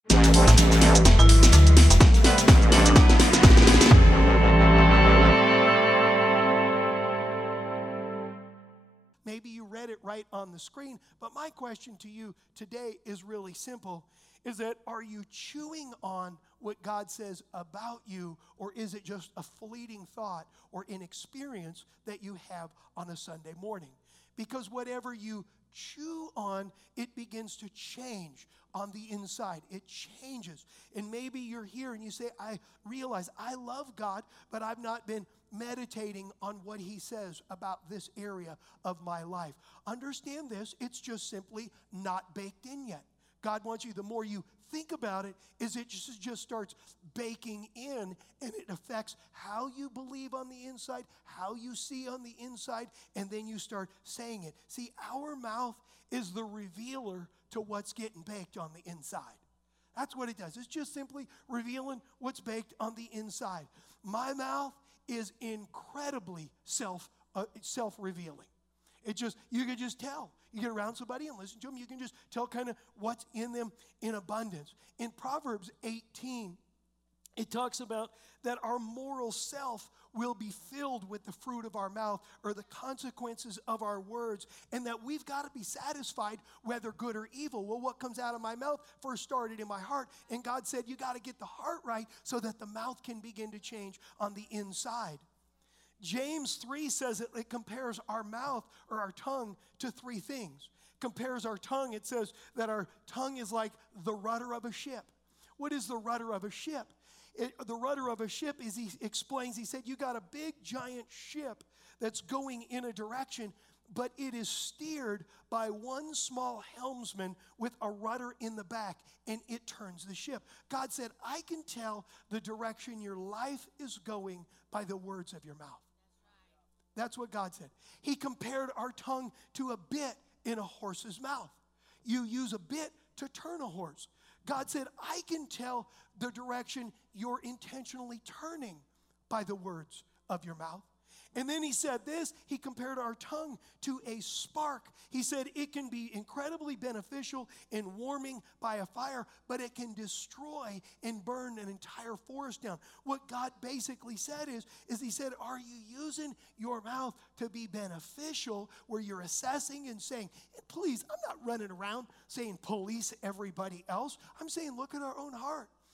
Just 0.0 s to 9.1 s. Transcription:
0.10 wobble bass A1, string section C3 G3 A3, snare, closed hi-hat, ride, riser, shaker
0.23 snare, closed hi-hat, shaker
0.34 horn section G3 A3 C4 E4 A4, open hi-hat, ride
0.47 fm bass A1, snare, closed hi-hat, shaker
0.57 wobble bass A1, snare, closed hi-hat, ride, shaker
0.71 snare, shaker
0.81 horn section G3 A3 C4 E4 A4, snare, open hi-hat, ride
0.95 closed hi-hat, shaker
1.05 fm bass E1, string section E3 F#3 G#3, snare, closed hi-hat, ride, shaker
1.19 fm bass G#1, vibraphone E4, shaker
1.29 open hi-hat, ride
1.43 snare, closed hi-hat, shaker
1.52 fm bass D2, snare, closed hi-hat, ride, shaker
1.67 closed hi-hat, ride, shaker
1.77 snare, open hi-hat, ride
1.90 fm bass E1, snare, closed hi-hat, shaker
2.01 string section C3 G3 A3, kick, snare, closed hi-hat, ride, shaker
2.14 snare, closed hi-hat, shaker
2.24 horn section G3 B3 C4 E4 B4, snare, open hi-hat, ride
2.38 snare, closed hi-hat, shaker
2.48 wobble bass A1, kick, snare, open hi-hat, ride, shaker
2.62 shaker
2.72 horn section G3 A3 C4 E4 A4, vibraphone D4, snare, open hi-hat, ride
2.86 vibraphone D4, closed hi-hat, shaker
2.96 string section D3 F#3 B3, horn section F#3 B3 D4 B4, kick, snare, closed hi-hat, ride, shaker
3.09 snare, closed hi-hat, shaker
3.19 snare, open hi-hat, ride
3.33 snare, closed hi-hat, ride, shaker
3.43 fm bass A1, kick, snare, closed hi-hat, ride, shaker
3.50 snare
3.57 snare, closed hi-hat, shaker
3.62 snare
3.67 snare, open hi-hat, ride
3.74 snare
3.81 snare, closed hi-hat, shaker
3.86 snare
3.91 wobble bass A1, string section A2 G3 C4, horn section G3 A3 C4 E4 A4, kick, floor tom

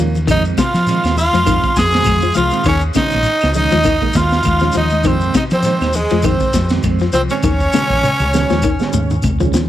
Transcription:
Already playing: clean electric guitar F3, trombone section A#3
0.00 fingered electric bass D#2
0.15 low conga, shekere
0.27 fingered electric bass F2, reed electric piano A#2 D#3 G#3 C4, clean electric guitar D#3, tenor saxophone D#4, alto saxophone D#5, kick, ride bell, high conga, claves, shekere
0.45 shekere
0.58 clean electric guitar C3, tenor saxophone F4, alto saxophone F5, kick, snare, ride bell, high conga, claves, shekere
0.74 fingered electric bass F3, snare, ride bell, shekere
0.87 reed electric piano A#2 D#3 G#3 C4, ride bell, high conga, shekere
1.04 fingered electric bass D#2, snare, claves, shekere
1.17 tenor saxophone F4, alto saxophone F5, open hi-hat, low conga, shekere
1.33 fingered electric bass F2, clean electric guitar F3, ride bell, high conga, shekere
1.46 reed electric piano A#2 D#3 G#3 C4, clean electric guitar D#3, kick, ride bell, claves, shekere
1.63 kick, shekere
1.76 fingered electric bass F2, tenor saxophone G#4, alto saxophone G#5, kick, snare, ride bell, high conga, shekere
1.92 reed electric piano A#2 D#3 G#3 C4, snare, ride bell, shekere
2.04 fingered electric bass F2, kick, ride bell, high conga, claves, shekere
2.21 clean electric guitar F3, shekere
2.34 fingered electric bass C2, clean electric guitar F3, tenor saxophone F4, alto saxophone F5, ride bell, high conga, low conga, shekere
2.51 reed electric piano A#2 D#3 G#3 C4, ride bell, shekere
2.64 fingered electric bass D#2, clean electric guitar D#3, alto saxophone C#5, kick, ride bell, high conga, claves, shekere
2.69 tenor saxophone C#4
2.80 shekere
2.94 reed electric piano A#2 D#3 G#3 C#4, clean electric guitar C#3, tenor saxophone D#4, alto saxophone D#5, muted fingered electric bass stroke, kick, snare, ride bell, high conga, claves, shekere
3.11 snare, ride bell, shekere
3.15 fingered electric bass A#1
3.23 ride bell, high conga, shekere
3.40 fingered electric bass C#2, snare, claves, shekere
3.54 reed electric piano A#2 D#3 G#3 C#4, tenor saxophone D#4, alto saxophone D#5, open hi-hat, low conga, shekere
3.71 fingered electric bass D#2, clean electric guitar F3, ride bell, high conga, shekere
3.84 clean electric guitar D#3, kick, snare, ride bell, high conga, claves, shekere
4.01 reed electric piano A#2 D#3 G#3 A#3, kick, shekere
4.13 fingered electric bass D#2, tenor saxophone F4, alto saxophone F5, kick, snare, ride bell, high conga, shekere
4.30 snare, shekere
4.43 fingered electric bass D#2, kick, ride bell, high conga, claves, shekere
4.60 reed electric piano A#2 D#3 G#3 C#4, clean electric guitar F3, snare, shekere
4.72 clean electric guitar F3, ride bell, low conga, shekere
4.76 fingered electric bass D#2, tenor saxophone D#4, alto saxophone D#5
4.90 high conga, shekere
5.03 fingered electric bass F2, reed electric piano A#2 D#3 G#3 C4, clean electric guitar D#3, tenor saxophone C4, alto saxophone C5, kick, ride bell, high conga, claves, shekere
5.21 shekere
5.34 clean electric guitar C3, tenor saxophone D#4, alto saxophone D#5, kick, snare, ride bell, high conga, claves, shekere
5.50 fingered electric bass F3, tenor saxophone C4, alto saxophone C5, snare, ride bell, low conga, shekere
5.63 reed electric piano A#2 D#3 G#3 D#4, snare, ride bell, high conga, shekere
5.80 fingered electric bass D#2, snare, claves, shekere
5.93 tenor saxophone G#3, alto saxophone G#4, open hi-hat, low conga, shekere
6.10 fingered electric bass F2, clean electric guitar F3, ride bell, high conga, shekere
6.23 reed electric piano A#2 D#3 G#3 C4, clean electric guitar D#3, tenor saxophone C4, alto saxophone C5, kick, ride bell, high conga, claves, shekere
6.40 kick, shekere
6.53 fingered electric bass F2, kick, snare, ride bell, high conga, shekere
6.69 reed electric piano A#2 D#3 G#3 C4, snare, ride bell, shekere
6.83 fingered electric bass F2, kick, ride bell, high conga, claves, shekere
6.99 clean electric guitar F3, snare, shekere
7.12 fingered electric bass C2, clean electric guitar F3, tenor saxophone C4, alto saxophone C5, ride bell, low conga, shekere
7.29 reed electric piano A#2 D#3 G#3 C4, tenor saxophone C#4, alto saxophone C#5, ride bell, shekere
7.43 fingered electric bass D#2, clean electric guitar D#3, kick, high tom, high conga, claves, shekere
7.60 kick, shekere
7.73 reed electric piano A#2 D#3 G#3 C#4, clean electric guitar C#3, muted fingered electric bass stroke, snare, high conga, claves, shekere
7.90 fingered electric bass A#1, kick, low conga, shekere
8.03 muted fingered electric bass stroke, mid tom, high conga, shekere
8.19 fingered electric bass C#2, mid tom, claves, shekere
8.33 reed electric piano A#2 D#3 G#3 C#4, snare, low conga, shekere
8.50 fingered electric bass D#2, clean electric guitar F3, snare, high conga, shekere
8.62 clean electric guitar D#3, kick, high conga, claves, shekere
8.79 reed electric piano A#2 D#3 G#3 C#4, snare, shekere
8.93 fingered electric bass D#2, mid tom, high conga, shekere
9.10 mid tom, shekere
9.23 fingered electric bass C2, kick, floor tom, high conga, claves, shekere
9.40 fingered electric bass C#2, reed electric piano A#2 D#3 G#3 C#4, clean electric guitar F3, floor tom, shekere
9.54 fingered electric bass D#2, clean electric guitar F3, snare, low conga, shekere

